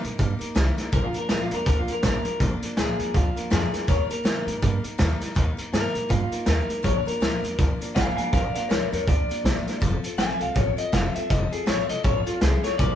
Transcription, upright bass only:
0.04 A#2
0.19 G2
0.40 muted upright bass stroke
0.56 C2
0.93 A#1
1.16 muted upright bass stroke
1.30 D2
1.51 F2
1.66 D2
1.88 muted upright bass stroke
2.03 A#1
2.25 muted upright bass stroke
2.40 A#1
2.78 D2
3.00 F2
3.14 D2
3.38 muted upright bass stroke
3.52 F2
3.74 muted upright bass stroke
3.88 D#2
4.10 muted upright bass stroke
4.25 G2
4.47 A#2
4.62 G2
4.84 muted upright bass stroke
4.99 D#2
5.21 muted upright bass stroke
5.36 D#2
5.58 muted upright bass stroke
5.73 G2
5.94 A#2
6.10 G2
6.31 muted upright bass stroke
6.47 D#2
6.68 muted upright bass stroke
6.84 A#1
7.07 muted upright bass stroke
7.21 D2
7.43 F2
7.59 D2
7.80 muted upright bass stroke
7.96 A#1
8.18 muted upright bass stroke
8.33 A#1
8.55 muted upright bass stroke
8.70 D2
8.93 F2
9.08 D2
9.29 muted upright bass stroke
9.44 A#1
9.66 muted upright bass stroke
9.82 F1
10.18 A1
10.41 C2
10.56 A1
10.78 muted upright bass stroke
10.93 F1
11.15 muted upright bass stroke
11.30 F1
11.53 muted upright bass stroke
11.68 A1
11.90 C2
12.05 A1
12.27 muted upright bass stroke
12.42 C2
12.79 A#1

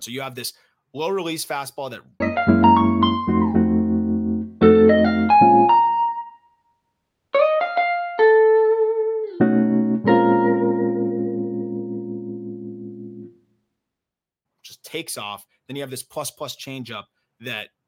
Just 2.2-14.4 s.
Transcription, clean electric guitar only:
2.22 D#5
2.37 F5
2.64 A#5
2.77 C#6
3.03 C6
4.63 A4
4.89 D#5
5.05 F5
5.30 G#5
5.69 A#5
7.35 D#5
7.61 F5
7.77 F5
8.19 A4
10.08 A#4

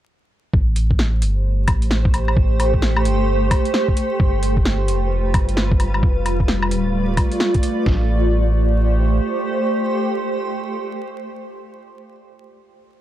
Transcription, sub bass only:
0.53 A1
1.22 G1
1.68 A1
2.36 A1
3.05 G1
4.20 G1
4.88 F1
5.34 G1
6.03 F1
6.71 D1
7.86 A1

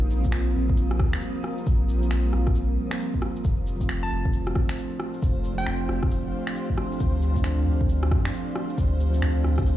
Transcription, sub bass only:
Already playing: A#1
0.33 A#1
0.56 A#1
1.00 D#2
1.67 A#1
2.11 A#1
2.33 A#1
3.45 F1
3.90 F1
4.11 F1
4.56 A1
5.23 F1
5.67 F1
5.88 F1
7.01 D2
7.44 D2
7.67 D2
8.11 G2
8.78 D2
9.22 D2
9.44 D2

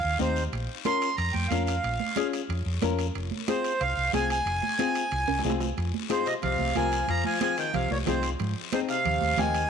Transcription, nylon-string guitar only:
0.19 C4 D#4 G4
0.85 C#4 F4 A#4
1.51 C#4 F4 A#4
2.17 C#4 F4 G#4
2.82 C#4 F4 A#4
3.48 C4 F4 G#4
4.13 C4 F4 G#4
4.79 C4 F4 G#4
5.45 C4 F4 G#4
6.09 C4 F4 G#4
6.76 C4 F4 A#4
7.41 C4 F4 G#4
8.06 C4 F4 G#4
8.73 C4 D#4 G#4
9.38 C4 D#4 G4

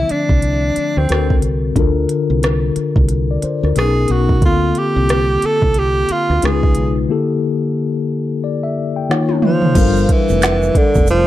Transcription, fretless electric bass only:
0.11 muted fretless electric bass stroke
0.30 C2
0.77 muted fretless electric bass stroke
0.97 D2
1.10 D2
1.44 C2
1.76 D2
2.30 C2
2.76 muted fretless electric bass stroke
2.96 C2
3.43 muted fretless electric bass stroke
3.63 D2
3.76 B1
4.10 B1
4.43 D2
4.96 C2
5.43 muted fretless electric bass stroke
5.63 C2
6.10 muted fretless electric bass stroke
6.30 D2
6.43 C#2
6.76 B1
9.76 G1
10.30 F1
10.76 muted fretless electric bass stroke
10.96 F1

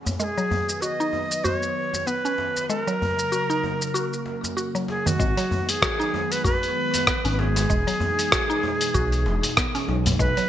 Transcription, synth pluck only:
Already playing: C#4
0.20 G#3
0.38 F#3
0.82 F#4
1.00 D#4
1.44 F#4
2.07 B3
2.25 C#4
2.70 G#3
2.87 F#3
3.32 F#4
3.50 D#4
3.94 F#4
4.57 F#4
4.75 F#3
5.06 D#3
5.19 G#3
5.37 F#3
5.82 F#4
6.00 D#4
6.44 F#4
7.07 B3
7.25 C#4
7.70 G#3
7.87 F#3
8.32 F#4
8.50 D#4
8.94 F#4
9.57 B3
9.75 C#4
10.19 G#3
10.37 F#3

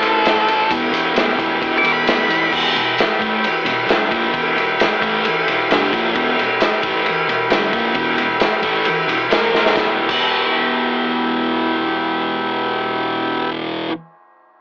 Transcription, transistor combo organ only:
Already playing: E4 A4 C5
0.69 E4 G4 B4
2.51 E4 G4 B4
6.14 E4 G4 B4
9.31 A#3 F4 A#4
9.74 B3 E4 G4

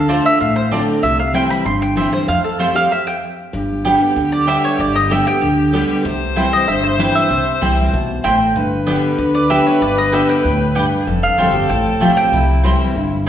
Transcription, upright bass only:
Already playing: D2
0.40 A1
1.03 C2
1.65 G1
2.28 F2
3.54 G1
4.16 D2
4.79 G1
5.42 D2
6.05 C2
6.68 G1
7.30 C2
7.62 C2
7.93 B1
8.25 A1
8.56 G1
9.18 D2
9.82 G1
10.44 D2
11.07 F1
11.38 G1
11.69 A1
12.00 B1
12.32 C2
12.95 G1

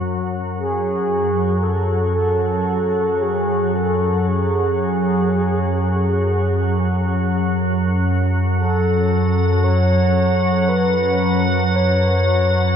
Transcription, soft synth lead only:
0.58 G#4
1.63 A4
2.13 A4
3.22 G#4
3.73 A4
4.28 G#4
8.56 A4
9.64 C#5
10.68 B4
11.76 C#5

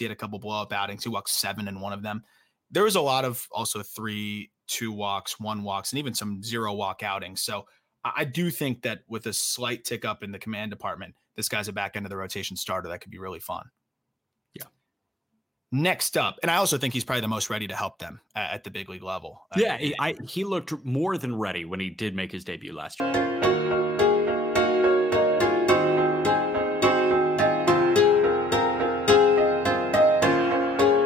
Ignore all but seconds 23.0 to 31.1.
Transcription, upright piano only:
Already playing: A#1 A#2 C#4 F4 A#4 C5 D#5
23.14 C#4 F4 A#4 C5
23.42 D#2 D#3 A#3 D#4 F#4 A#4
23.71 A#3 D#4 F#4 A#4
23.99 A#3 D#4 F#4 G#4
24.27 A#3 D#4 F#4 A#4
24.55 A#3 D#4 F#4 A#4
24.84 A#3 D#4 F#4 C#5
25.12 A#3 D#4 F#4 A#4
25.41 A#3 D#4 F#4 G#4
25.69 D#2 D#3 C4 D#4 G#4 C5
25.97 C4 D#4 G#4 C5
26.26 C4 D#4 G#4 C5
26.54 C4 D#4 G#4 C5
26.83 C4 D#4 G#4 C5
27.11 C4 D#4 G#4 C5
27.39 C4 D#4 G#4 D#5
27.67 F1 F2 C4 F4 G#4 C5
28.23 C4 F4 G#4 A#4
28.52 C4 F4 G#4 A#4
28.80 C4 F4 G#4 A#4
29.09 C4 F4 G#4 C5
29.37 C4 F4 G#4 D#5
29.65 C4 F4 G#4 C5
29.93 C4 F4 G#4 D#5
30.22 A#1 A#2 C#4 F4 A#4 C5
30.51 C#4 F4 A#4 C5
30.78 C#4 F4 A#4 C#5

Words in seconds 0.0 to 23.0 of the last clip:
He had a couple blow up outings. He walked seven in one of them. There was a lot of also three, two walks, one walks, and even some zero walk outings. So I do think that with a slight tick up in the command department, this guy's a back end of the rotation starter that could be really fun. Next up, and I also think he's probably the most ready to help them at, at the big league level. Yeah, uh, I, he looked more than ready when he did make his debut last